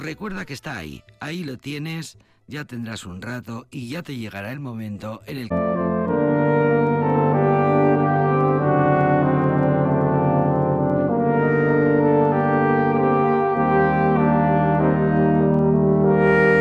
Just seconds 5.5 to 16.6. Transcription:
Already playing: F3 A3 D5
5.74 F2 F3 A3 C5
6.07 G1 D3 A#3 D4 A#4
6.70 A#3
7.02 C4 A4
7.33 D4 G4
7.95 A#3 G4
8.27 C4
8.59 F#1 C4 D4 F#4
9.23 C4 D#4
9.53 D4
9.85 A3 D4
10.16 A#3
10.47 C4
10.78 D4
11.09 G1 D3 A#3 A#4
11.40 D#4
11.71 D4
12.01 A4
12.32 G4
12.94 C4 G4
13.24 A#3
13.56 D#2 G3 C4 G4
14.18 A#3 D4
14.80 C4 D#4
15.10 A#3
15.41 G3
15.72 A3
16.04 A#3 C4 A#4

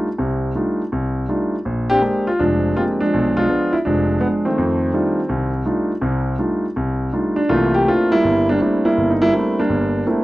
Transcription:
0.18 C2 C3
0.55 G3 A3 D4 D#4 F4
0.92 C2
1.28 G3 A3 D4 D#4 F4
1.65 A#1
1.90 C4 D4 G4
2.02 G#3 A#3 C4 D4 G4
2.27 F4
2.39 F1 F3 G#3 D4
2.77 G#3 A#3 C4 D4 F4 G4
3.00 F3 G#3 D4
3.14 B1
3.37 G#3 D4 F4
3.49 G#3 B3 D4
3.73 E4
3.85 F1 F3 G#3 D4
4.21 G#3 B3 D4
4.45 D#3 A3 C4
4.58 F2
4.94 G3 A3 D4 D#4 F4
5.29 C2
5.65 G3 A3 D4 D#4 F4
6.01 C2 C3
6.38 G3 A3 D4 D#4 F4
6.76 C2
7.13 G3 A3 D4 D#4 F4
7.36 D4
7.49 C2 E3 A3 A#3 F4
7.74 G4
7.86 A3 A#3 C4 D4 E4 F4
8.12 G3 A#3 E4
8.24 G1
8.49 G3 A#3 D4
8.60 A3 A#3 C4 D4 E4
8.85 G3 A#3 E4
8.97 G1
9.10 D#4
9.22 G3 A#3 E4
9.34 A3 A#3 C4 D4 E4
9.60 G3 A#3 D4
9.69 G1
10.07 A3 A#3 C4 D4 E4

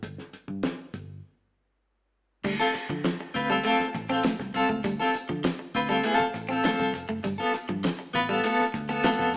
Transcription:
0.03 G1, kick, closed hi-hat
0.18 snare
0.33 muted fingered electric bass stroke, closed hi-hat
0.48 G2, kick
0.63 snare, closed hi-hat
0.94 G1, kick, closed hi-hat
2.44 D2 G3, muted clean electric guitar stroke, kick, crash, tambourine
2.60 C4 F4 A4, snare
2.74 muted fingered electric bass stroke, muted clean electric guitar stroke, closed hi-hat, tambourine
2.89 D3 F3, muted clean electric guitar stroke, kick
3.04 F3, muted clean electric guitar stroke, snare, closed hi-hat, tambourine
3.20 muted clean electric guitar stroke
3.34 D2 C4 F4 B4, kick, closed hi-hat, tambourine
3.50 G3 C4 F4 A4
3.63 A3 C4 F4 A4, closed hi-hat, tambourine
3.79 muted fingered electric bass stroke, snare
3.94 A1, muted clean electric guitar stroke, kick, closed hi-hat, tambourine
4.09 C4 F4 A4, snare
4.23 A3, muted clean electric guitar stroke, snare, closed hi-hat, tambourine
4.39 C2, muted clean electric guitar stroke, kick, snare
4.54 C2 C4 F4 A4, muted clean electric guitar stroke, closed hi-hat, tambourine
4.69 C#2 A3, kick
4.84 D2 G3, muted clean electric guitar stroke, kick, closed hi-hat, tambourine
5.00 C4 F4 A4, snare
5.14 muted fingered electric bass stroke, muted clean electric guitar stroke, closed hi-hat, tambourine
5.29 D3 F3, muted clean electric guitar stroke, kick
5.44 F3, muted clean electric guitar stroke, snare, closed hi-hat, tambourine
5.60 muted clean electric guitar stroke
5.74 D2 C4 F4 B4, kick, closed hi-hat, tambourine
5.89 G3 C4 F4 A4
6.04 A3 C4 F4 A4, closed hi-hat, tambourine
6.20 muted fingered electric bass stroke, kick, snare
6.34 A1, muted clean electric guitar stroke, closed hi-hat, tambourine
6.49 C4 F4 A4, snare
6.64 A3 C4 F4 A4, snare, closed hi-hat, tambourine
6.79 C2, kick, snare
6.94 F1, muted clean electric guitar stroke, closed hi-hat, tambourine
7.09 F#1 A3, muted clean electric guitar stroke
7.23 G1 G3, muted clean electric guitar stroke, kick, closed hi-hat, tambourine
7.38 B3 F4 A4, snare
7.53 muted clean electric guitar stroke, muted fingered electric bass stroke, closed hi-hat, tambourine
7.69 G2 F3, muted clean electric guitar stroke, kick
7.83 F3, muted clean electric guitar stroke, snare, closed hi-hat, tambourine
7.99 muted clean electric guitar stroke
8.13 A1 B3 F4 B4, kick, closed hi-hat, tambourine
8.29 G3 B3 F4 A4
8.44 A3 B3 F4 A4, closed hi-hat, tambourine
8.59 muted fingered electric bass stroke, snare
8.74 D2, muted clean electric guitar stroke, kick, closed hi-hat
8.89 B3 F4 A4, snare
9.03 A3 B3 F4 A4, snare, closed hi-hat, tambourine
9.19 F2, kick, snare

